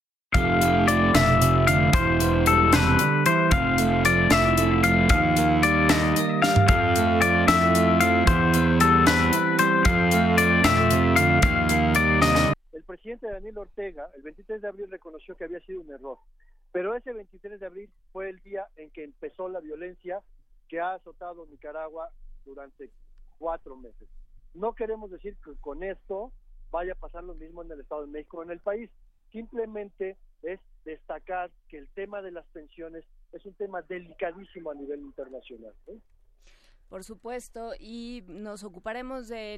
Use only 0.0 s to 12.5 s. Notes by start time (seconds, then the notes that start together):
0.34 F1 F2 F3 A3 G4 F5, kick, closed hi-hat
0.61 A3, closed hi-hat
0.88 F3 D5, closed hi-hat
1.14 F1 B2 E5, snare, closed hi-hat
1.41 C3, closed hi-hat
1.67 D3 F5, closed hi-hat
1.93 E1 E3 C5, kick, closed hi-hat
2.20 B3, closed hi-hat
2.46 G3 A4, closed hi-hat
2.73 C3 B4, snare, closed hi-hat
2.99 D3, closed hi-hat
3.26 E3 C5, closed hi-hat
3.51 F1 F2 F5, kick, closed hi-hat
3.78 A3, closed hi-hat
4.05 F3 D5, closed hi-hat
4.30 F1 E4 E5, snare, closed hi-hat
4.57 A3, closed hi-hat
4.84 F3 F5, closed hi-hat
5.09 D#2 D#3 F5, kick, closed hi-hat
5.37 A#3, closed hi-hat
5.63 G3 D5, closed hi-hat
5.89 D#5, snare, closed hi-hat
6.16 A#3, closed hi-hat
6.42 G3 F5, snare
6.56 floor tom
6.68 F2 F5, kick, closed hi-hat
6.96 A3, closed hi-hat
7.22 F3 D5, closed hi-hat
7.48 F2 E4 E5, snare, closed hi-hat
7.75 A3, closed hi-hat
8.00 F3 F5, closed hi-hat
8.27 E2 E3 C5, kick, closed hi-hat
8.54 B3, closed hi-hat
8.80 G3 A4, closed hi-hat
9.07 C4 B4, snare, closed hi-hat
9.33 B3, closed hi-hat
9.59 G3 C5, closed hi-hat
9.85 F2 F5, kick, closed hi-hat
10.11 A3, closed hi-hat
10.38 F3 D5, closed hi-hat
10.64 F2 B2 E5, snare, closed hi-hat
10.90 C3, closed hi-hat
11.16 D3 F5, closed hi-hat
11.42 D#2 D#3 F5, kick, closed hi-hat
11.69 A#3, closed hi-hat
11.95 G3 D5, closed hi-hat
12.21 C3 D#5, snare
12.35 snare
12.49 D3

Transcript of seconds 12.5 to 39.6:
el presidente Daniel Ortega, el 23 de abril, reconoció que había sido un error. Pero ese 23 de abril fue el día en que empezó la violencia que ha azotado Nicaragua durante cuatro meses. No queremos decir que con esto vaya a pasar lo mismo en el Estado de México o en el país. Simplemente es destacar que el tema de las pensiones es un tema delicadísimo a nivel internacional. Por supuesto, y nos ocuparemos de